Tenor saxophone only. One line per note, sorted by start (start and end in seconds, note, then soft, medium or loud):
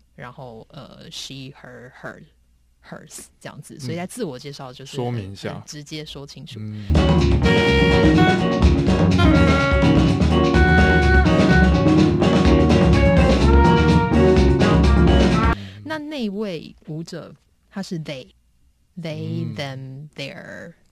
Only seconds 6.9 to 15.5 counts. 7.45 8.12 A#4 loud
8.18 8.31 F#4 medium
9.18 9.27 F4 medium
9.25 9.33 D#4 medium
9.32 9.46 C#4 medium
9.47 9.91 C#4 loud
10.54 11.27 F#4 loud
11.25 11.48 D#4 medium
11.49 11.63 F#4 medium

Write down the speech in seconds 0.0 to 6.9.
然后呃，she her her。hers 这样子，所以在自我介绍就是说明一下，直接说清楚。